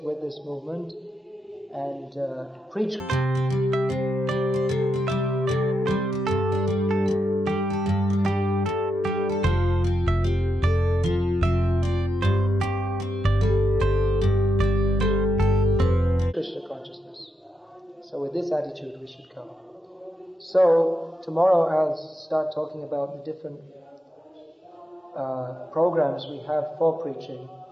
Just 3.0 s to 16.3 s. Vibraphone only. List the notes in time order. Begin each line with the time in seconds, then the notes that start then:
3.09 G4
3.89 C5
4.69 A4
5.09 G4
5.49 A4
5.87 G4
6.27 A4
7.06 A4
7.47 G4
8.66 A4
9.45 F4
10.24 G4
10.65 A4
11.04 F4
12.23 G4
13.41 A4
14.22 G4
15.01 A4
15.80 B4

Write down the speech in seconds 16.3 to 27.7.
Krishna consciousness. So with this attitude we should come. So tomorrow I'll start talking about the different uh, programs we have for preaching,